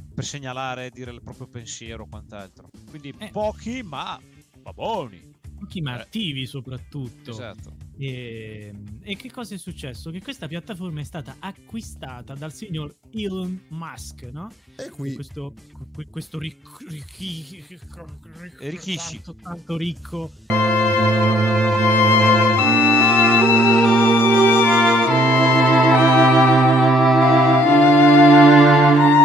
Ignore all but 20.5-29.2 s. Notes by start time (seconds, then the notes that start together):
Already playing: A2 C6
20.51 F4 C5
20.94 A2
21.33 F4 C5
21.74 A2 C6
22.16 F4 C5
22.58 A#2 D4 G4 E6
23.00 F4
23.40 G4 A#4
23.84 D6
24.21 G4 A#4
24.65 F4
25.07 C3 E4 A4 C6
25.95 G4 G5
26.79 E4 G4
27.22 F5
27.65 D3 D4 F4
28.99 A#5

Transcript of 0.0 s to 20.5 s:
per segnalare, dire il proprio pensiero o quant'altro. Quindi Eh. pochi, ma baboni. pochi ma attivi soprattutto. Esatto. E, e che cosa è successo? Che questa piattaforma è stata acquistata dal signor Elon Musk, no? E qui Questo, que- questo ricco, ricchi- Ricchici. tanto, tanto ricco